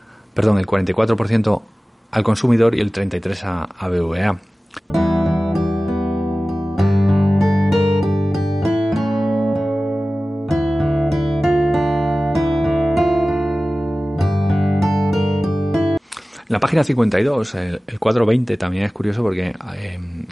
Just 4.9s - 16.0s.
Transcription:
4.94 6.75 E2 medium
4.94 5.24 E3 soft
4.94 6.77 G3 soft
4.94 5.87 B3 soft
4.94 5.55 E4 medium
5.26 6.75 E3 medium
5.55 6.48 G4 medium
5.88 6.76 B3 soft
6.49 6.75 G4 soft
6.78 8.59 G2 medium
6.78 7.07 D3 soft
6.78 8.63 G3 soft
6.78 8.60 D4 soft
6.78 7.40 G4 medium
7.08 8.63 D3 medium
7.41 7.71 A4 medium
7.72 8.02 A#4 loud
8.03 8.33 G4 medium
8.34 8.64 G4 loud
8.62 10.48 A2 medium
8.62 8.95 E4 medium
8.92 9.55 A3 medium
8.92 10.50 C#4 medium
9.55 10.45 A3 soft
10.48 12.33 D2 medium
10.48 11.10 E4 loud
10.80 12.63 D3 medium
11.12 11.42 E4 loud
11.43 12.35 F4 medium
11.74 12.35 D4 medium
12.35 14.18 D2 medium
12.35 13.27 E4 loud
12.64 14.48 D3 medium
12.97 14.19 F4 medium
13.28 14.16 D4 soft
14.18 15.97 G2 medium
14.18 14.81 G4 loud
14.49 15.97 D3 medium
14.82 15.12 A4 loud
15.13 15.43 A#4 medium
15.44 15.97 G4 medium
15.74 15.97 E4 medium

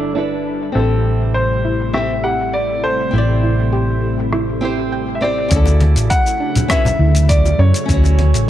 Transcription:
0.00 0.73 G1 medium
0.00 0.72 D3 medium
0.00 5.47 G3 medium
0.00 0.12 D4 medium
0.00 0.13 E4 medium
0.00 0.71 E4 medium
0.00 0.13 A4 medium
0.00 0.41 A4 medium
0.00 0.72 A4 medium
0.00 0.14 D5 medium
0.00 shaker medium
0.15 0.72 D4 medium
0.15 0.72 E4 medium
0.15 0.33 E4 medium
0.15 0.73 A4 medium
0.15 0.73 B4 medium
0.15 shaker soft
0.32 shaker soft
0.62 shaker medium
0.72 3.10 A1 medium
0.72 5.47 C3 medium
0.72 5.47 A3 medium
0.72 1.89 C4 medium
0.72 0.92 C4 medium
0.72 1.90 E4 medium
0.72 5.47 E4 medium
0.72 1.31 A4 medium
0.76 1.92 G4 medium
0.76 1.93 C5 medium
0.76 shaker soft
0.91 shaker soft
1.21 shaker medium
1.34 1.90 C5 medium
1.34 shaker soft
1.51 shaker soft
1.65 1.81 E4 medium
1.81 shaker medium
1.93 2.10 C4 medium
1.93 2.11 E4 medium
1.93 2.12 G4 medium
1.93 2.12 C5 medium
1.93 2.22 E5 medium
1.93 cross-stick medium
1.93 shaker soft
2.11 shaker soft
2.24 2.51 G4 medium
2.24 2.51 F#5 medium
2.40 shaker medium
2.53 2.81 D5 medium
2.53 shaker soft
2.70 shaker soft
2.83 3.10 A4 medium
2.83 4.88 C5 loud
3.00 shaker medium
3.11 5.48 A1 medium
3.11 4.57 C4 medium
3.11 4.58 E4 medium
3.15 4.60 G4 medium
3.15 4.61 D5 medium
3.15 shaker soft
3.30 shaker soft
3.43 3.70 E4 medium
3.59 shaker medium
3.73 3.99 G4 loud
3.73 shaker soft
3.89 shaker soft
4.19 shaker medium
4.32 4.49 E4 loud
4.32 cross-stick medium
4.32 shaker medium
4.49 shaker soft
4.61 5.17 C4 medium
4.61 5.18 E4 medium
4.61 4.79 E4 medium
4.61 5.18 G4 medium
4.61 5.19 C5 medium
4.79 shaker medium
4.92 5.19 G5 medium
4.92 shaker soft
5.08 shaker soft
5.15 5.21 E5 medium
5.21 5.47 C4 medium
5.21 5.48 E4 medium
5.21 5.48 G4 medium
5.21 5.49 C5 medium
5.21 6.07 D5 loud
5.37 shaker medium
5.49 5.96 D2 loud
5.49 6.65 C#3 medium
5.49 8.50 C#3 medium
5.49 8.50 F#3 medium
5.49 8.50 A3 medium
5.49 5.78 C#4 loud
5.49 7.86 E4 medium
5.49 6.66 E4 medium
5.49 kick loud
5.49 closed hi-hat medium
5.49 shaker medium
5.53 6.67 F#4 medium
5.53 6.69 A4 loud
5.66 high bongo medium
5.66 shaker soft
5.80 closed hi-hat soft
5.80 high conga medium
5.96 6.07 A1 loud
5.96 closed hi-hat soft
5.96 shaker medium
6.10 6.71 F#5 loud
6.10 kick loud
6.10 closed hi-hat medium
6.10 shaker medium
6.26 shaker soft
6.40 6.67 D4 medium
6.55 closed hi-hat soft
6.55 low conga medium
6.55 shaker medium
6.68 6.86 C#4 medium
6.68 6.86 E4 medium
6.68 6.87 F#4 medium
6.68 6.87 B4 medium
6.68 7.31 E5 loud
6.68 kick loud
6.68 cross-stick medium
6.68 closed hi-hat medium
6.68 shaker medium
6.85 high bongo medium
6.85 low conga medium
6.85 shaker soft
6.99 7.54 D2 medium
6.99 7.28 E4 medium
7.15 closed hi-hat soft
7.15 shaker medium
7.29 7.60 D5 medium
7.29 kick loud
7.29 closed hi-hat medium
7.29 shaker medium
7.45 high bongo medium
7.45 shaker soft
7.59 7.71 F#2 medium
7.59 7.86 C#4 medium
7.59 8.50 C#5 medium
7.74 closed hi-hat soft
7.74 shaker medium
7.86 8.33 D2 loud
7.86 8.50 C#4 medium
7.86 8.50 E4 medium
7.86 8.50 F#4 medium
7.86 kick loud
7.86 closed hi-hat medium
7.90 8.50 F#4 medium
7.90 8.50 C#5 medium
7.90 shaker medium
8.04 high bongo medium
8.04 shaker soft
8.19 closed hi-hat soft
8.19 high conga medium
8.33 8.45 A1 loud
8.33 closed hi-hat soft
8.33 shaker medium

